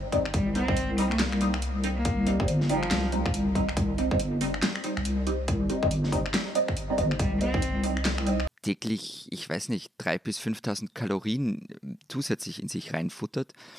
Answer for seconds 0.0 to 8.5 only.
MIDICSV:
0, 0, Header, 1, 6, 480
1, 0, Start_track
1, 0, Key_signature, -3, "minor"
1, 0, Tempo, 428571
1, 377, Time_signature, 4, 2, 24, 8
1, 9492, End_track
2, 0, Start_track
2, 0, Title_t, "Synth texture"
2, 0, Program_c, 0, 99
2, 8055, Note_on_c, 0, 75, 87
2, 9492, Note_off_c, 0, 75, 0
2, 9492, End_track
3, 0, Start_track
3, 0, Title_t, "Synth stab"
3, 0, Program_c, 1, 62
3, 140, Note_on_c, 1, 60, 77
3, 140, Note_on_c, 1, 63, 92
3, 141, Note_on_c, 1, 55, 83
3, 280, Note_off_c, 1, 60, 0
3, 281, Note_off_c, 1, 55, 0
3, 281, Note_off_c, 1, 63, 0
3, 620, Note_on_c, 1, 55, 87
3, 620, Note_on_c, 1, 60, 80
3, 620, Note_on_c, 1, 63, 98
3, 744, Note_off_c, 1, 55, 0
3, 744, Note_off_c, 1, 60, 0
3, 744, Note_off_c, 1, 63, 0
3, 769, Note_on_c, 1, 55, 76
3, 770, Note_on_c, 1, 60, 73
3, 770, Note_on_c, 1, 63, 84
3, 856, Note_off_c, 1, 55, 0
3, 856, Note_off_c, 1, 60, 0
3, 856, Note_off_c, 1, 63, 0
3, 1101, Note_on_c, 1, 60, 85
3, 1102, Note_on_c, 1, 55, 94
3, 1102, Note_on_c, 1, 63, 106
3, 1241, Note_off_c, 1, 55, 0
3, 1241, Note_off_c, 1, 60, 0
3, 1241, Note_off_c, 1, 63, 0
3, 1581, Note_on_c, 1, 55, 85
3, 1581, Note_on_c, 1, 60, 74
3, 1582, Note_on_c, 1, 63, 92
3, 1721, Note_off_c, 1, 55, 0
3, 1721, Note_off_c, 1, 60, 0
3, 1721, Note_off_c, 1, 63, 0
3, 2060, Note_on_c, 1, 55, 82
3, 2060, Note_on_c, 1, 63, 92
3, 2061, Note_on_c, 1, 60, 79
3, 2200, Note_off_c, 1, 63, 0
3, 2201, Note_off_c, 1, 55, 0
3, 2201, Note_off_c, 1, 60, 0
3, 2540, Note_on_c, 1, 55, 85
3, 2540, Note_on_c, 1, 60, 81
3, 2540, Note_on_c, 1, 63, 95
3, 2664, Note_off_c, 1, 55, 0
3, 2664, Note_off_c, 1, 60, 0
3, 2665, Note_off_c, 1, 63, 0
3, 2688, Note_on_c, 1, 55, 77
3, 2688, Note_on_c, 1, 60, 71
3, 2688, Note_on_c, 1, 63, 83
3, 2775, Note_off_c, 1, 55, 0
3, 2775, Note_off_c, 1, 63, 0
3, 2776, Note_off_c, 1, 60, 0
3, 3020, Note_on_c, 1, 55, 97
3, 3021, Note_on_c, 1, 60, 89
3, 3021, Note_on_c, 1, 63, 107
3, 3160, Note_off_c, 1, 55, 0
3, 3161, Note_off_c, 1, 60, 0
3, 3161, Note_off_c, 1, 63, 0
3, 3500, Note_on_c, 1, 55, 84
3, 3500, Note_on_c, 1, 60, 77
3, 3500, Note_on_c, 1, 63, 91
3, 3640, Note_off_c, 1, 55, 0
3, 3641, Note_off_c, 1, 60, 0
3, 3641, Note_off_c, 1, 63, 0
3, 3981, Note_on_c, 1, 55, 84
3, 3981, Note_on_c, 1, 63, 93
3, 3982, Note_on_c, 1, 60, 77
3, 4121, Note_off_c, 1, 55, 0
3, 4121, Note_off_c, 1, 60, 0
3, 4121, Note_off_c, 1, 63, 0
3, 4460, Note_on_c, 1, 63, 94
3, 4461, Note_on_c, 1, 55, 87
3, 4461, Note_on_c, 1, 60, 79
3, 4585, Note_off_c, 1, 55, 0
3, 4585, Note_off_c, 1, 60, 0
3, 4585, Note_off_c, 1, 63, 0
3, 4608, Note_on_c, 1, 55, 79
3, 4609, Note_on_c, 1, 60, 70
3, 4609, Note_on_c, 1, 63, 83
3, 4695, Note_off_c, 1, 55, 0
3, 4696, Note_off_c, 1, 60, 0
3, 4696, Note_off_c, 1, 63, 0
3, 4940, Note_on_c, 1, 55, 95
3, 4940, Note_on_c, 1, 60, 86
3, 4940, Note_on_c, 1, 63, 106
3, 5080, Note_off_c, 1, 55, 0
3, 5080, Note_off_c, 1, 60, 0
3, 5080, Note_off_c, 1, 63, 0
3, 5420, Note_on_c, 1, 63, 93
3, 5421, Note_on_c, 1, 55, 83
3, 5421, Note_on_c, 1, 60, 78
3, 5561, Note_off_c, 1, 55, 0
3, 5561, Note_off_c, 1, 60, 0
3, 5561, Note_off_c, 1, 63, 0
3, 5900, Note_on_c, 1, 55, 86
3, 5900, Note_on_c, 1, 60, 77
3, 5900, Note_on_c, 1, 63, 95
3, 6040, Note_off_c, 1, 55, 0
3, 6040, Note_off_c, 1, 60, 0
3, 6041, Note_off_c, 1, 63, 0
3, 6379, Note_on_c, 1, 55, 85
3, 6379, Note_on_c, 1, 60, 79
3, 6380, Note_on_c, 1, 63, 98
3, 6504, Note_off_c, 1, 55, 0
3, 6504, Note_off_c, 1, 60, 0
3, 6504, Note_off_c, 1, 63, 0
3, 6528, Note_on_c, 1, 55, 76
3, 6528, Note_on_c, 1, 60, 72
3, 6528, Note_on_c, 1, 63, 86
3, 6615, Note_off_c, 1, 60, 0
3, 6615, Note_off_c, 1, 63, 0
3, 6616, Note_off_c, 1, 55, 0
3, 6858, Note_on_c, 1, 60, 87
3, 6858, Note_on_c, 1, 63, 104
3, 6859, Note_on_c, 1, 55, 97
3, 6999, Note_off_c, 1, 60, 0
3, 7000, Note_off_c, 1, 55, 0
3, 7000, Note_off_c, 1, 63, 0
3, 7338, Note_on_c, 1, 55, 89
3, 7338, Note_on_c, 1, 60, 81
3, 7339, Note_on_c, 1, 63, 100
3, 7479, Note_off_c, 1, 60, 0
3, 7480, Note_off_c, 1, 55, 0
3, 7480, Note_off_c, 1, 63, 0
3, 7727, Note_on_c, 1, 55, 92
3, 7727, Note_on_c, 1, 60, 82
3, 7727, Note_on_c, 1, 63, 100
3, 7805, Note_off_c, 1, 55, 0
3, 7805, Note_off_c, 1, 60, 0
3, 7805, Note_off_c, 1, 63, 0
3, 7820, Note_on_c, 1, 55, 87
3, 7820, Note_on_c, 1, 60, 80
3, 7820, Note_on_c, 1, 63, 96
3, 8016, Note_off_c, 1, 55, 0
3, 8016, Note_off_c, 1, 60, 0
3, 8016, Note_off_c, 1, 63, 0
3, 8298, Note_on_c, 1, 55, 88
3, 8298, Note_on_c, 1, 60, 80
3, 8298, Note_on_c, 1, 63, 97
3, 8423, Note_off_c, 1, 55, 0
3, 8424, Note_off_c, 1, 60, 0
3, 8424, Note_off_c, 1, 63, 0
3, 8445, Note_on_c, 1, 55, 77
3, 8445, Note_on_c, 1, 60, 70
3, 8445, Note_on_c, 1, 63, 87
3, 8534, Note_off_c, 1, 55, 0
3, 8534, Note_off_c, 1, 60, 0
3, 8534, Note_off_c, 1, 63, 0
3, 8778, Note_on_c, 1, 55, 97
3, 8778, Note_on_c, 1, 60, 86
3, 8778, Note_on_c, 1, 63, 105
3, 8919, Note_off_c, 1, 55, 0
3, 8919, Note_off_c, 1, 60, 0
3, 8919, Note_off_c, 1, 63, 0
3, 9259, Note_on_c, 1, 55, 86
3, 9259, Note_on_c, 1, 63, 89
3, 9260, Note_on_c, 1, 60, 75
3, 9400, Note_off_c, 1, 55, 0
3, 9400, Note_off_c, 1, 60, 0
3, 9400, Note_off_c, 1, 63, 0
3, 9492, End_track
4, 0, Start_track
4, 0, Title_t, "Cello"
4, 0, Program_c, 2, 42
4, 380, Note_on_c, 2, 55, 89
4, 600, Note_off_c, 2, 55, 0
4, 617, Note_on_c, 2, 60, 94
4, 1005, Note_off_c, 2, 60, 0
4, 1102, Note_on_c, 2, 63, 91
4, 1218, Note_off_c, 2, 63, 0
4, 1246, Note_on_c, 2, 58, 92
4, 1578, Note_off_c, 2, 58, 0
4, 2205, Note_on_c, 2, 58, 95
4, 2537, Note_off_c, 2, 58, 0
4, 3019, Note_on_c, 2, 53, 96
4, 3406, Note_off_c, 2, 53, 0
4, 8054, Note_on_c, 2, 55, 91
4, 8278, Note_off_c, 2, 55, 0
4, 8299, Note_on_c, 2, 60, 93
4, 8686, Note_off_c, 2, 60, 0
4, 9492, End_track
5, 0, Start_track
5, 0, Title_t, "Wobble bass"
5, 0, Program_c, 3, 39
5, 379, Note_on_c, 3, 36, 101
5, 2667, Note_off_c, 3, 36, 0
5, 2687, Note_on_c, 3, 31, 91
5, 3247, Note_off_c, 3, 31, 0
5, 3259, Note_on_c, 3, 36, 100
5, 3627, Note_off_c, 3, 36, 0
5, 3646, Note_on_c, 3, 36, 100
5, 4587, Note_off_c, 3, 36, 0
5, 4607, Note_on_c, 3, 31, 91
5, 5167, Note_off_c, 3, 31, 0
5, 5566, Note_on_c, 3, 36, 87
5, 6367, Note_off_c, 3, 36, 0
5, 6526, Note_on_c, 3, 31, 92
5, 7086, Note_off_c, 3, 31, 0
5, 7818, Note_on_c, 3, 31, 85
5, 8043, Note_off_c, 3, 31, 0
5, 8058, Note_on_c, 3, 36, 103
5, 9492, Note_off_c, 3, 36, 0
5, 9492, End_track
6, 0, Start_track
6, 0, Title_t, "Drums"
6, 139, Note_on_c, 9, 36, 65
6, 140, Note_on_c, 9, 42, 50
6, 251, Note_off_c, 9, 36, 0
6, 252, Note_off_c, 9, 42, 0
6, 285, Note_on_c, 9, 26, 53
6, 378, Note_on_c, 9, 42, 75
6, 379, Note_on_c, 9, 36, 120
6, 397, Note_off_c, 9, 26, 0
6, 490, Note_off_c, 9, 42, 0
6, 491, Note_off_c, 9, 36, 0
6, 618, Note_on_c, 9, 42, 51
6, 730, Note_off_c, 9, 42, 0
6, 766, Note_on_c, 9, 36, 109
6, 858, Note_on_c, 9, 42, 79
6, 878, Note_off_c, 9, 36, 0
6, 970, Note_off_c, 9, 42, 0
6, 1098, Note_on_c, 9, 46, 92
6, 1210, Note_off_c, 9, 46, 0
6, 1246, Note_on_c, 9, 26, 54
6, 1337, Note_on_c, 9, 38, 120
6, 1337, Note_on_c, 9, 39, 86
6, 1337, Note_on_c, 9, 42, 78
6, 1358, Note_off_c, 9, 26, 0
6, 1449, Note_off_c, 9, 38, 0
6, 1449, Note_off_c, 9, 39, 0
6, 1449, Note_off_c, 9, 42, 0
6, 1484, Note_on_c, 9, 26, 65
6, 1577, Note_on_c, 9, 42, 51
6, 1596, Note_off_c, 9, 26, 0
6, 1689, Note_off_c, 9, 42, 0
6, 1724, Note_on_c, 9, 26, 56
6, 1816, Note_on_c, 9, 42, 77
6, 1836, Note_off_c, 9, 26, 0
6, 1928, Note_off_c, 9, 42, 0
6, 2056, Note_on_c, 9, 42, 51
6, 2168, Note_off_c, 9, 42, 0
6, 2296, Note_on_c, 9, 42, 78
6, 2299, Note_on_c, 9, 36, 115
6, 2408, Note_off_c, 9, 42, 0
6, 2411, Note_off_c, 9, 36, 0
6, 2538, Note_on_c, 9, 42, 52
6, 2650, Note_off_c, 9, 42, 0
6, 2686, Note_on_c, 9, 36, 108
6, 2778, Note_on_c, 9, 42, 79
6, 2798, Note_off_c, 9, 36, 0
6, 2890, Note_off_c, 9, 42, 0
6, 2927, Note_on_c, 9, 38, 36
6, 3018, Note_on_c, 9, 46, 96
6, 3039, Note_off_c, 9, 38, 0
6, 3130, Note_off_c, 9, 46, 0
6, 3166, Note_on_c, 9, 26, 52
6, 3258, Note_on_c, 9, 38, 115
6, 3258, Note_on_c, 9, 39, 85
6, 3258, Note_on_c, 9, 42, 81
6, 3278, Note_off_c, 9, 26, 0
6, 3370, Note_off_c, 9, 38, 0
6, 3370, Note_off_c, 9, 39, 0
6, 3370, Note_off_c, 9, 42, 0
6, 3498, Note_on_c, 9, 42, 53
6, 3610, Note_off_c, 9, 42, 0
6, 3646, Note_on_c, 9, 36, 99
6, 3647, Note_on_c, 9, 26, 53
6, 3740, Note_on_c, 9, 42, 80
6, 3758, Note_off_c, 9, 36, 0
6, 3759, Note_off_c, 9, 26, 0
6, 3852, Note_off_c, 9, 42, 0
6, 3979, Note_on_c, 9, 36, 60
6, 3981, Note_on_c, 9, 42, 52
6, 4091, Note_off_c, 9, 36, 0
6, 4093, Note_off_c, 9, 42, 0
6, 4128, Note_on_c, 9, 26, 53
6, 4219, Note_on_c, 9, 36, 114
6, 4220, Note_on_c, 9, 42, 84
6, 4240, Note_off_c, 9, 26, 0
6, 4331, Note_off_c, 9, 36, 0
6, 4332, Note_off_c, 9, 42, 0
6, 4460, Note_on_c, 9, 42, 54
6, 4572, Note_off_c, 9, 42, 0
6, 4607, Note_on_c, 9, 36, 105
6, 4699, Note_on_c, 9, 42, 84
6, 4719, Note_off_c, 9, 36, 0
6, 4811, Note_off_c, 9, 42, 0
6, 4938, Note_on_c, 9, 46, 98
6, 5050, Note_off_c, 9, 46, 0
6, 5087, Note_on_c, 9, 26, 52
6, 5180, Note_on_c, 9, 38, 115
6, 5180, Note_on_c, 9, 39, 86
6, 5180, Note_on_c, 9, 42, 84
6, 5199, Note_off_c, 9, 26, 0
6, 5292, Note_off_c, 9, 38, 0
6, 5292, Note_off_c, 9, 39, 0
6, 5292, Note_off_c, 9, 42, 0
6, 5326, Note_on_c, 9, 26, 60
6, 5418, Note_on_c, 9, 42, 55
6, 5438, Note_off_c, 9, 26, 0
6, 5530, Note_off_c, 9, 42, 0
6, 5567, Note_on_c, 9, 26, 52
6, 5658, Note_on_c, 9, 42, 82
6, 5679, Note_off_c, 9, 26, 0
6, 5770, Note_off_c, 9, 42, 0
6, 5899, Note_on_c, 9, 42, 56
6, 6011, Note_off_c, 9, 42, 0
6, 6138, Note_on_c, 9, 42, 80
6, 6139, Note_on_c, 9, 36, 113
6, 6250, Note_off_c, 9, 42, 0
6, 6251, Note_off_c, 9, 36, 0
6, 6379, Note_on_c, 9, 42, 57
6, 6491, Note_off_c, 9, 42, 0
6, 6526, Note_on_c, 9, 36, 102
6, 6619, Note_on_c, 9, 42, 85
6, 6638, Note_off_c, 9, 36, 0
6, 6731, Note_off_c, 9, 42, 0
6, 6767, Note_on_c, 9, 38, 35
6, 6858, Note_on_c, 9, 36, 60
6, 6860, Note_on_c, 9, 46, 92
6, 6879, Note_off_c, 9, 38, 0
6, 6970, Note_off_c, 9, 36, 0
6, 6972, Note_off_c, 9, 46, 0
6, 7007, Note_on_c, 9, 26, 51
6, 7099, Note_on_c, 9, 38, 115
6, 7099, Note_on_c, 9, 39, 93
6, 7099, Note_on_c, 9, 42, 85
6, 7119, Note_off_c, 9, 26, 0
6, 7211, Note_off_c, 9, 38, 0
6, 7211, Note_off_c, 9, 39, 0
6, 7211, Note_off_c, 9, 42, 0
6, 7339, Note_on_c, 9, 42, 55
6, 7451, Note_off_c, 9, 42, 0
6, 7486, Note_on_c, 9, 26, 51
6, 7486, Note_on_c, 9, 36, 101
6, 7578, Note_on_c, 9, 42, 83
6, 7598, Note_off_c, 9, 26, 0
6, 7598, Note_off_c, 9, 36, 0
6, 7690, Note_off_c, 9, 42, 0
6, 7818, Note_on_c, 9, 36, 61
6, 7818, Note_on_c, 9, 42, 55
6, 7930, Note_off_c, 9, 36, 0
6, 7930, Note_off_c, 9, 42, 0
6, 7966, Note_on_c, 9, 26, 49
6, 8058, Note_on_c, 9, 36, 122
6, 8058, Note_on_c, 9, 42, 83
6, 8078, Note_off_c, 9, 26, 0
6, 8170, Note_off_c, 9, 36, 0
6, 8170, Note_off_c, 9, 42, 0
6, 8297, Note_on_c, 9, 42, 56
6, 8409, Note_off_c, 9, 42, 0
6, 8446, Note_on_c, 9, 36, 108
6, 8537, Note_on_c, 9, 42, 85
6, 8558, Note_off_c, 9, 36, 0
6, 8649, Note_off_c, 9, 42, 0
6, 8776, Note_on_c, 9, 46, 90
6, 8888, Note_off_c, 9, 46, 0
6, 8925, Note_on_c, 9, 26, 50
6, 9017, Note_on_c, 9, 38, 121
6, 9017, Note_on_c, 9, 39, 92
6, 9017, Note_on_c, 9, 42, 84
6, 9037, Note_off_c, 9, 26, 0
6, 9129, Note_off_c, 9, 38, 0
6, 9129, Note_off_c, 9, 39, 0
6, 9129, Note_off_c, 9, 42, 0
6, 9164, Note_on_c, 9, 26, 61
6, 9258, Note_on_c, 9, 42, 55
6, 9276, Note_off_c, 9, 26, 0
6, 9370, Note_off_c, 9, 42, 0
6, 9405, Note_on_c, 9, 26, 52
6, 9492, Note_off_c, 9, 26, 0
6, 9492, End_track
0, 0, End_of_file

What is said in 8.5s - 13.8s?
täglich, ich weiß nicht, drei bis 5.000 Kalorien ähm, zusätzlich in sich reinfuttert.